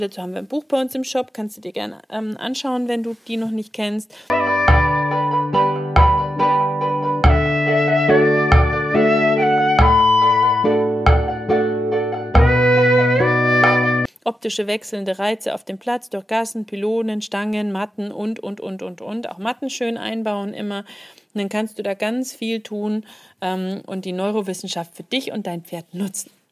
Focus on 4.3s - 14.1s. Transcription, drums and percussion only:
4.47 bombo rim soft
4.68 bombo rim medium
4.68 bombo low medium
5.11 bombo rim soft
5.34 bombo rim soft
5.54 bombo rim soft
5.76 bombo rim soft
5.96 bombo rim medium
5.96 bombo low medium
6.40 bombo rim soft
6.61 bombo rim soft
7.24 bombo rim medium
7.24 bombo low medium
7.46 bombo rim soft
7.66 bombo rim soft
8.52 bombo rim medium
8.52 bombo low medium
9.58 bombo rim soft
9.79 bombo rim medium
9.79 bombo low medium
10.00 bombo rim soft
10.22 bombo rim soft
11.07 bombo rim medium
11.07 bombo low medium
12.14 bombo rim soft
12.35 bombo rim medium
12.35 bombo low medium
12.57 bombo rim soft
12.78 bombo rim soft
13.64 bombo rim medium

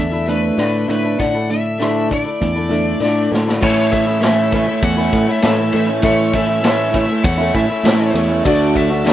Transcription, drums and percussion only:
0.29 closed hi-hat soft
0.59 cross-stick medium
0.59 closed hi-hat medium
0.90 closed hi-hat medium
1.20 kick medium
1.20 closed hi-hat medium
1.50 closed hi-hat medium
1.81 cross-stick loud
1.81 closed hi-hat medium
2.11 kick medium
2.11 closed hi-hat medium
2.42 kick medium
2.42 closed hi-hat medium
2.73 closed hi-hat medium
3.03 snare soft
3.33 snare medium
3.49 snare medium
3.62 kick loud
3.62 crash medium
3.93 kick medium
3.93 ride medium
4.23 snare loud
4.23 ride medium
4.52 kick medium
4.52 ride medium
4.82 kick loud
4.82 ride loud
5.13 kick medium
5.13 ride medium
5.42 snare medium
5.42 ride medium
5.72 ride medium
6.02 kick loud
6.02 ride medium
6.33 kick medium
6.33 ride medium
6.64 snare loud
6.64 ride loud
6.94 kick medium
6.94 ride medium
7.24 kick loud
7.24 ride medium
7.54 kick medium
7.54 ride medium
7.85 snare loud
7.85 ride medium
8.15 ride medium
8.45 kick loud
8.45 ride medium
8.76 kick medium
8.76 ride medium
9.06 snare loud
9.06 ride medium

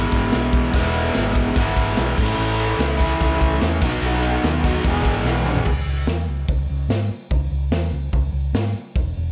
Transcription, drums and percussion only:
0.12 kick medium
0.12 ride medium
0.32 snare loud
0.32 ride loud
0.53 kick loud
0.53 ride medium
0.73 kick loud
0.73 ride loud
0.94 ride medium
1.14 snare loud
1.14 ride loud
1.35 kick medium
1.35 ride medium
1.56 kick loud
1.56 ride loud
1.76 kick medium
1.76 ride medium
1.97 snare loud
1.97 ride loud
2.18 kick loud
2.18 crash loud
2.59 ride medium
2.80 snare loud
2.80 ride loud
3.00 kick medium
3.00 ride medium
3.21 kick loud
3.21 ride loud
3.41 kick medium
3.41 ride medium
3.61 snare loud
3.61 ride loud
3.81 kick loud
3.81 ride medium
4.02 ride loud
4.22 ride medium
4.44 snare loud
4.44 ride loud
4.64 kick medium
4.64 ride medium
4.84 kick loud
4.84 ride loud
5.05 kick medium
5.05 ride medium
5.26 snare medium
5.46 mid tom loud
5.56 floor tom medium
5.65 kick loud
5.65 crash loud
6.07 snare loud
6.07 open hi-hat medium
6.48 kick loud
6.48 open hi-hat medium
6.90 snare loud
6.90 open hi-hat medium
7.31 kick loud
7.31 open hi-hat medium
7.72 snare loud
7.72 open hi-hat medium
8.13 kick loud
8.13 open hi-hat medium
8.54 snare loud
8.54 open hi-hat medium
8.96 kick loud
8.96 open hi-hat medium

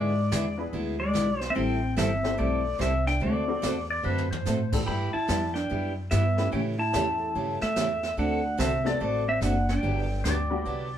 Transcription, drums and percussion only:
0.32 snare medium
0.32 hi-hat pedal medium
0.73 brush sweep soft
1.15 snare medium
1.15 hi-hat pedal medium
1.41 snare soft
1.56 brush sweep medium
1.98 snare medium
1.98 hi-hat pedal medium
2.24 snare soft
2.39 brush sweep soft
2.81 snare medium
2.81 hi-hat pedal medium
3.07 snare soft
3.22 brush sweep soft
3.63 snare medium
3.63 hi-hat pedal medium
4.18 floor tom medium
4.32 floor tom medium
4.46 snare medium
4.46 hi-hat pedal medium
4.72 kick medium
4.72 crash medium
4.87 brush sweep medium
5.29 snare medium
5.29 hi-hat pedal medium
5.55 snare soft
5.70 brush sweep soft
6.11 snare medium
6.11 hi-hat pedal medium
6.38 snare soft
6.52 brush sweep medium
6.94 snare medium
6.94 hi-hat pedal medium
7.35 brush sweep soft
7.61 snare soft
7.76 snare medium
7.76 hi-hat pedal medium
8.03 snare soft
8.18 brush sweep medium
8.59 snare medium
8.59 hi-hat pedal medium
8.86 snare soft
9.00 brush sweep soft
9.42 snare medium
9.42 hi-hat pedal medium
9.69 snare soft
9.84 brush sweep soft
10.25 snare medium
10.25 hi-hat pedal medium
10.66 brush sweep soft

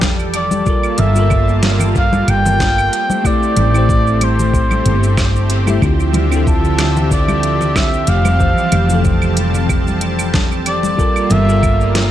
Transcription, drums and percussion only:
0.01 kick loud
0.01 snare medium
0.01 high conga medium
0.01 shaker medium
0.19 shaker soft
0.34 closed hi-hat medium
0.34 claves medium
0.51 high conga medium
0.51 shaker medium
0.66 kick loud
0.66 shaker medium
0.83 claves medium
0.83 shaker soft
0.98 closed hi-hat medium
0.98 high conga loud
0.98 low conga medium
1.16 shaker medium
1.30 kick loud
1.30 claves medium
1.30 shaker medium
1.49 shaker soft
1.62 snare medium
1.62 closed hi-hat medium
1.62 high conga medium
1.79 low conga medium
1.79 claves medium
1.79 shaker medium
1.95 kick loud
1.95 shaker medium
2.13 high conga loud
2.13 shaker soft
2.28 closed hi-hat medium
2.28 claves medium
2.45 low conga loud
2.45 shaker medium
2.60 kick loud
2.60 snare medium
2.60 high conga medium
2.60 shaker medium
2.78 claves medium
2.78 shaker soft
2.93 closed hi-hat medium
3.10 high conga loud
3.10 shaker medium
3.25 kick loud
3.25 claves medium
3.25 shaker medium
3.43 shaker soft
3.57 closed hi-hat medium
3.57 high conga medium
3.57 low conga medium
3.74 claves medium
3.74 shaker medium
3.89 kick loud
3.89 shaker medium
4.07 shaker soft
4.21 closed hi-hat medium
4.21 high conga medium
4.21 claves medium
4.39 low conga medium
4.39 shaker medium
4.54 kick loud
4.54 shaker medium
4.71 high conga medium
4.71 claves medium
4.71 shaker soft
4.86 closed hi-hat medium
5.04 shaker medium
5.17 kick loud
5.17 snare medium
5.17 high conga medium
5.17 claves medium
5.17 shaker medium
5.36 shaker soft
5.50 closed hi-hat medium
5.67 high conga loud
5.67 claves medium
5.67 shaker medium
5.82 kick loud
5.82 claves medium
5.82 shaker medium
6.00 shaker soft
6.13 closed hi-hat medium
6.13 high conga loud
6.13 low conga medium
6.32 claves medium
6.32 shaker medium
6.47 kick loud
6.47 shaker medium
6.65 shaker soft
6.78 snare medium
6.78 closed hi-hat medium
6.78 high conga medium
6.78 claves medium
6.97 low conga medium
6.97 shaker medium
7.11 kick loud
7.11 shaker medium
7.28 high conga medium
7.28 claves medium
7.28 shaker soft
7.43 closed hi-hat medium
7.61 low conga medium
7.61 shaker medium
7.76 kick loud
7.76 snare medium
7.76 high conga medium
7.76 claves medium
7.76 shaker medium
7.93 shaker soft
8.07 closed hi-hat medium
8.25 high conga loud
8.25 claves medium
8.25 shaker medium
8.40 kick loud
8.40 shaker medium
8.58 shaker soft
8.72 closed hi-hat medium
8.72 high conga medium
8.72 low conga medium
8.72 claves medium
8.90 shaker medium
9.05 kick loud
9.05 shaker soft
9.22 claves medium
9.22 shaker soft
9.37 closed hi-hat medium
9.37 high conga medium
9.55 low conga medium
9.55 shaker medium
9.69 kick loud
9.69 claves medium
9.69 shaker medium
9.88 high conga medium
9.88 shaker soft
10.01 closed hi-hat medium
10.19 claves medium
10.19 shaker medium
10.34 kick loud
10.34 snare medium
10.34 high conga medium
10.34 shaker medium
10.52 shaker soft
10.66 closed hi-hat medium
10.66 claves medium
10.83 high conga loud
10.83 shaker medium
10.99 kick loud
10.99 shaker soft
11.16 claves medium
11.16 shaker soft
11.30 closed hi-hat medium
11.30 high conga medium
11.30 low conga loud
11.49 shaker medium
11.63 kick loud
11.63 claves medium
11.63 shaker medium
11.81 shaker soft
11.95 snare medium
11.95 closed hi-hat loud
11.95 high conga medium

